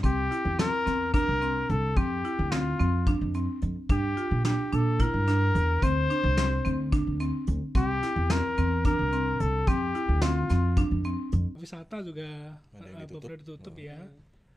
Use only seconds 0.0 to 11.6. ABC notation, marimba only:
X:1
M:7/8
L:1/8
Q:1/4=109
K:Cmix
V:1 name="Marimba"
C E C C D C2 | C E C C D C2 | D F D D E D2 | C D C C D C2 |
C E C C D C2 | C E C C D C2 |]